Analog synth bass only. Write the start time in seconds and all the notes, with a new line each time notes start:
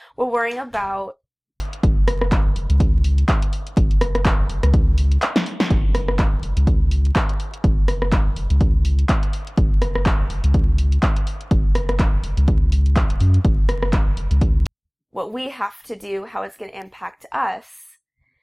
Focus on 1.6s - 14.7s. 1.83 F#1
2.46 F#1
2.56 F#1
2.70 C#2
3.77 F#1
4.39 F#1
4.50 F#1
4.63 C#2
5.70 F#1
6.33 F#1
6.43 F#1
6.57 C#2
7.64 F#1
8.26 F#1
8.37 F#1
8.50 C#2
9.57 F#1
10.20 F#1
10.30 F#1
10.44 C#2
11.51 F#1
12.13 F#1
12.24 F#1
12.37 C#2
12.72 C#2
13.10 E1
13.20 F#2
13.45 F#1
14.07 F#1
14.17 F#1
14.31 C#2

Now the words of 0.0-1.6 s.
we're worrying about